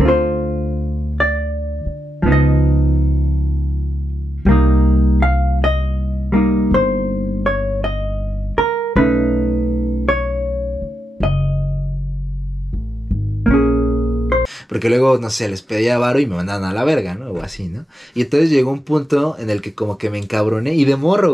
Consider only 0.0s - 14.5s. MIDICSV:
0, 0, Header, 1, 4, 480
1, 0, Start_track
1, 0, Time_signature, 4, 2, 24, 8
1, 0, Tempo, 1119403
1, 3839, Tempo, 1129944
1, 6176, End_track
2, 0, Start_track
2, 0, Title_t, "Hollow-body jazz guitar"
2, 0, Program_c, 0, 26
2, 0, Note_on_c, 0, 50, 33
2, 4, Note_on_c, 0, 60, 34
2, 22, Note_on_c, 0, 65, 35
2, 33, Note_on_c, 0, 68, 34
2, 34, Note_off_c, 0, 68, 0
2, 36, Note_on_c, 0, 72, 63
2, 481, Note_off_c, 0, 72, 0
2, 516, Note_on_c, 0, 74, 66
2, 952, Note_off_c, 0, 50, 0
2, 954, Note_on_c, 0, 53, 33
2, 962, Note_off_c, 0, 60, 0
2, 969, Note_on_c, 0, 59, 31
2, 971, Note_off_c, 0, 65, 0
2, 976, Note_on_c, 0, 63, 34
2, 991, Note_off_c, 0, 74, 0
2, 995, Note_on_c, 0, 75, 62
2, 1754, Note_off_c, 0, 75, 0
2, 1913, Note_off_c, 0, 53, 0
2, 1914, Note_on_c, 0, 55, 37
2, 1922, Note_off_c, 0, 59, 0
2, 1924, Note_on_c, 0, 58, 44
2, 1925, Note_off_c, 0, 63, 0
2, 1934, Note_on_c, 0, 63, 46
2, 2240, Note_on_c, 0, 77, 70
2, 2389, Note_off_c, 0, 77, 0
2, 2418, Note_on_c, 0, 75, 76
2, 2706, Note_off_c, 0, 55, 0
2, 2711, Note_on_c, 0, 55, 28
2, 2712, Note_off_c, 0, 58, 0
2, 2717, Note_on_c, 0, 58, 33
2, 2719, Note_off_c, 0, 63, 0
2, 2724, Note_on_c, 0, 63, 32
2, 2890, Note_off_c, 0, 75, 0
2, 2892, Note_on_c, 0, 72, 72
2, 3198, Note_off_c, 0, 72, 0
2, 3199, Note_on_c, 0, 73, 63
2, 3350, Note_off_c, 0, 73, 0
2, 3362, Note_on_c, 0, 75, 67
2, 3661, Note_off_c, 0, 75, 0
2, 3679, Note_on_c, 0, 70, 64
2, 3840, Note_off_c, 0, 55, 0
2, 3842, Note_off_c, 0, 58, 0
2, 3842, Note_off_c, 0, 70, 0
2, 3844, Note_on_c, 0, 61, 36
2, 3844, Note_on_c, 0, 71, 68
2, 3846, Note_off_c, 0, 63, 0
2, 3846, Note_on_c, 0, 57, 33
2, 3851, Note_on_c, 0, 63, 37
2, 4304, Note_off_c, 0, 71, 0
2, 4320, Note_on_c, 0, 73, 65
2, 4806, Note_off_c, 0, 73, 0
2, 4808, Note_on_c, 0, 75, 61
2, 5587, Note_off_c, 0, 75, 0
2, 5752, Note_off_c, 0, 57, 0
2, 5754, Note_on_c, 0, 58, 34
2, 5765, Note_off_c, 0, 61, 0
2, 5769, Note_off_c, 0, 63, 0
2, 5773, Note_on_c, 0, 61, 37
2, 5786, Note_on_c, 0, 68, 38
2, 6118, Note_on_c, 0, 72, 57
2, 6176, Note_off_c, 0, 58, 0
2, 6176, Note_off_c, 0, 61, 0
2, 6176, Note_off_c, 0, 68, 0
2, 6176, Note_off_c, 0, 72, 0
2, 6176, End_track
3, 0, Start_track
3, 0, Title_t, "Upright bass"
3, 0, Program_c, 1, 32
3, 0, Note_on_c, 1, 38, 59
3, 777, Note_off_c, 1, 38, 0
3, 957, Note_on_c, 1, 37, 62
3, 1898, Note_off_c, 1, 37, 0
3, 1909, Note_on_c, 1, 36, 66
3, 2857, Note_off_c, 1, 36, 0
3, 2876, Note_on_c, 1, 31, 57
3, 3658, Note_off_c, 1, 31, 0
3, 3840, Note_on_c, 1, 35, 67
3, 4618, Note_off_c, 1, 35, 0
3, 4795, Note_on_c, 1, 30, 56
3, 5424, Note_off_c, 1, 30, 0
3, 5443, Note_on_c, 1, 33, 42
3, 5593, Note_off_c, 1, 33, 0
3, 5603, Note_on_c, 1, 32, 52
3, 5753, Note_off_c, 1, 32, 0
3, 5762, Note_on_c, 1, 34, 62
3, 6176, Note_off_c, 1, 34, 0
3, 6176, End_track
4, 0, Start_track
4, 0, Title_t, "Muted upright bass strokes"
4, 796, Note_on_c, 9, 29, 27
4, 839, Note_off_c, 9, 29, 0
4, 3676, Note_on_c, 9, 29, 31
4, 3719, Note_off_c, 9, 29, 0
4, 4629, Note_on_c, 9, 29, 26
4, 4672, Note_off_c, 9, 29, 0
4, 6176, End_track
0, 0, End_of_file